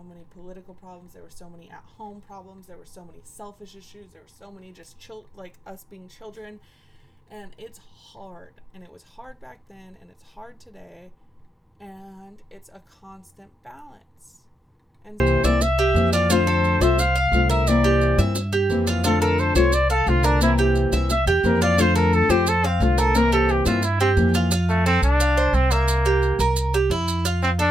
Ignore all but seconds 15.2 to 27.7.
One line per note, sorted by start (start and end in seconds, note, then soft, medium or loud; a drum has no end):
15.20 15.38 C2 medium
15.20 15.43 C3 medium
15.20 15.43 E3 medium
15.20 15.44 A#3 medium
15.20 15.44 C4 medium
15.20 15.43 E4 medium
15.20 15.43 G4 medium
15.20 15.46 C5 medium
15.27 maracas soft
15.43 15.92 C2 medium
15.43 15.60 E3 medium
15.43 15.61 A#3 medium
15.43 15.61 C4 medium
15.43 15.60 E4 medium
15.43 15.63 D5 medium
15.43 15.78 E5 medium
15.43 maracas medium
15.61 16.12 E5 loud
15.61 muted nylon-string guitar stroke medium
15.61 maracas medium
15.79 16.12 G4 medium
15.79 maracas soft
15.94 16.75 F2 loud
15.94 16.29 E3 medium
15.94 16.29 A#3 medium
15.94 16.29 C4 medium
15.94 16.30 E4 medium
15.94 maracas soft
16.12 16.29 F4 medium
16.12 16.33 D5 medium
16.12 maracas medium
16.29 16.80 D3 medium
16.29 16.81 A3 medium
16.29 16.81 C4 medium
16.29 16.47 F4 medium
16.29 16.80 F4 medium
16.29 16.84 C5 medium
16.29 maracas medium
16.47 16.80 A4 medium
16.47 maracas soft
16.64 maracas soft
16.80 17.29 C2 medium
16.80 16.97 A3 medium
16.80 16.97 C4 medium
16.80 16.98 F4 medium
16.80 17.15 C5 medium
16.80 17.01 E5 medium
16.80 maracas medium
16.98 17.50 F5 loud
16.98 muted nylon-string guitar stroke medium
16.98 maracas medium
17.16 17.49 F5 medium
17.16 maracas soft
17.32 18.12 C2 medium
17.32 17.66 D3 medium
17.32 17.67 A3 medium
17.32 17.67 C4 medium
17.32 17.67 F4 medium
17.32 maracas soft
17.50 17.83 A#4 medium
17.50 17.70 E5 medium
17.50 maracas medium
17.67 18.18 C3 medium
17.67 18.18 E3 medium
17.67 18.18 A#3 medium
17.67 18.19 C4 medium
17.67 18.17 E4 medium
17.67 18.19 D5 medium
17.67 maracas medium
17.84 18.18 G4 medium
17.84 maracas soft
18.01 maracas soft
18.18 18.66 G2 medium
18.18 18.35 E3 medium
18.18 18.35 A#3 medium
18.18 18.35 C4 medium
18.18 18.35 E4 medium
18.18 18.52 E5 medium
18.18 maracas medium
18.35 muted nylon-string guitar stroke medium
18.35 maracas medium
18.53 18.86 G4 medium
18.53 maracas soft
18.69 19.50 F2 medium
18.69 19.03 E3 medium
18.69 19.04 A#3 medium
18.69 19.04 C4 medium
18.69 19.04 E4 medium
18.69 maracas soft
18.87 19.03 F4 medium
18.87 maracas medium
19.04 19.55 D3 medium
19.04 19.55 A3 medium
19.04 19.56 C4 medium
19.04 19.21 F4 medium
19.04 19.54 F4 medium
19.04 19.21 A4 medium
19.04 maracas medium
19.21 19.55 A4 medium
19.21 19.41 A#4 medium
19.21 maracas soft
19.38 19.55 C5 medium
19.38 maracas soft
19.55 20.03 C2 medium
19.55 19.72 A3 medium
19.55 19.72 C4 medium
19.55 19.72 F4 medium
19.55 19.89 C5 medium
19.55 19.75 C#5 medium
19.55 maracas medium
19.72 19.90 D5 loud
19.72 muted nylon-string guitar stroke medium
19.72 maracas medium
19.90 20.10 A4 medium
19.90 20.23 F5 medium
19.90 maracas soft
20.07 20.87 C2 medium
20.07 20.40 D3 medium
20.07 20.41 A3 medium
20.07 20.41 C4 medium
20.07 20.26 F4 medium
20.07 20.41 F4 medium
20.07 maracas soft
20.23 20.42 D4 loud
20.23 20.57 A#4 medium
20.23 maracas medium
20.41 20.92 C3 medium
20.41 20.92 E3 medium
20.41 20.92 A#3 medium
20.41 20.93 C4 medium
20.41 20.52 E4 medium
20.41 20.91 E4 medium
20.41 maracas medium
20.58 20.92 G4 medium
20.58 maracas soft
20.75 maracas soft
20.92 21.24 C2 medium
20.92 21.09 E3 medium
20.92 21.10 A#3 soft
20.92 21.09 C4 medium
20.92 21.09 E4 medium
20.92 21.26 E5 medium
20.92 maracas medium
21.10 21.26 E5 medium
21.10 muted nylon-string guitar stroke medium
21.10 maracas medium
21.26 21.42 E2 medium
21.26 21.60 G4 medium
21.26 21.44 G4 soft
21.26 maracas soft
21.44 22.24 F2 loud
21.44 21.77 E3 medium
21.44 21.78 A#3 medium
21.44 21.77 C4 medium
21.44 21.78 E4 medium
21.44 21.64 A#4 medium
21.44 maracas soft
21.61 21.78 F4 medium
21.61 21.82 D5 loud
21.61 maracas medium
21.78 22.28 D3 medium
21.78 22.29 A3 medium
21.78 22.30 C4 medium
21.78 21.95 F4 medium
21.78 22.28 F4 medium
21.78 21.96 C5 loud
21.78 maracas medium
21.96 22.29 A4 medium
21.96 22.16 A#4 medium
21.96 maracas soft
22.13 22.32 A4 loud
22.13 maracas soft
22.29 22.77 F2 medium
22.29 22.46 A3 medium
22.29 22.46 C4 medium
22.29 22.46 F4 medium
22.29 22.50 G4 medium
22.29 22.63 C5 medium
22.29 maracas medium
22.47 22.67 A4 loud
22.47 muted nylon-string guitar stroke medium
22.47 maracas medium
22.64 22.84 C4 medium
22.64 22.97 F5 medium
22.64 maracas soft
22.80 23.60 C2 medium
22.80 23.14 D3 medium
22.80 23.14 A3 medium
22.80 23.14 C4 medium
22.80 23.15 F4 medium
22.80 23.00 F4 medium
22.80 maracas soft
22.98 23.18 A4 medium
22.98 23.31 A#4 medium
22.98 maracas medium
23.14 23.65 C3 medium
23.14 23.65 E3 medium
23.14 23.65 A#3 medium
23.14 23.65 C4 medium
23.14 23.64 E4 medium
23.14 23.32 A#4 loud
23.14 maracas medium
23.32 23.65 G4 medium
23.32 23.52 A4 loud
23.32 maracas soft
23.49 23.66 G4 medium
23.49 maracas soft
23.65 24.14 G2 medium
23.65 23.81 E3 medium
23.65 23.82 A#3 medium
23.65 23.82 C4 medium
23.65 23.82 E4 medium
23.65 23.86 F4 medium
23.65 23.99 E5 medium
23.65 maracas medium
23.82 24.00 E4 medium
23.82 muted nylon-string guitar stroke medium
23.82 maracas medium
24.00 24.11 C4 medium
24.00 24.34 G4 medium
24.00 maracas soft
24.16 24.97 F2 loud
24.16 24.50 E3 soft
24.16 24.51 A#3 medium
24.16 24.51 C4 medium
24.16 24.51 E4 medium
24.16 maracas soft
24.34 24.51 F4 medium
24.34 maracas medium
24.51 24.85 F4 medium
24.51 maracas medium
24.69 24.85 A3 medium
24.69 maracas soft
24.86 25.02 C4 loud
24.86 25.19 A4 medium
24.86 maracas soft
25.02 25.50 C2 medium
25.02 25.56 D4 loud
25.02 maracas medium
25.20 25.37 F5 medium
25.20 maracas medium
25.37 25.70 C5 medium
25.37 maracas soft
25.53 26.33 C2 medium
25.53 25.73 C4 medium
25.53 maracas soft
25.71 26.39 A#3 medium
25.71 26.04 E5 medium
25.71 maracas medium
25.88 maracas medium
26.05 26.39 G4 medium
26.05 maracas soft
26.22 maracas soft
26.39 26.87 C2 medium
26.39 26.73 A#4 medium
26.39 maracas medium
26.56 maracas medium
26.74 26.90 G4 medium
26.74 maracas soft
26.90 27.70 F2 medium
26.90 27.24 E4 medium
26.90 maracas soft
27.08 maracas medium
27.25 27.58 F4 medium
27.25 maracas medium
27.42 27.50 C4 medium
27.42 maracas soft
27.59 27.71 D4 loud
27.59 27.71 A4 medium
27.59 maracas soft